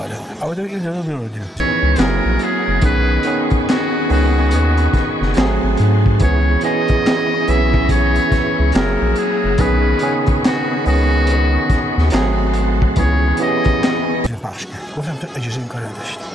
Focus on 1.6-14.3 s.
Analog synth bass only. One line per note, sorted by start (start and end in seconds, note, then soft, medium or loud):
1.83 1.96 C#2 medium
1.99 2.21 F#1 loud
2.25 2.38 A#1 loud
2.68 2.81 F#1 medium
2.83 3.19 B1 loud
4.10 4.54 C#2 medium
4.53 4.88 D#2 medium
4.94 5.05 F#1 soft
5.21 5.34 F#1 medium
5.37 5.59 G#1 loud
5.63 5.76 G#1 medium
5.80 6.22 G#2 loud
6.21 6.57 C#2 loud
7.48 8.20 B1 medium
8.32 8.43 C#2 soft
8.59 8.72 C#2 medium
8.75 8.97 F#1 loud
9.01 9.14 A#1 loud
9.44 9.57 F#1 medium
9.59 9.95 B1 loud
10.86 11.58 C#2 medium
11.70 11.81 D#2 medium
11.98 12.10 D#2 medium
12.13 12.85 G#1 loud
12.97 13.33 C#2 loud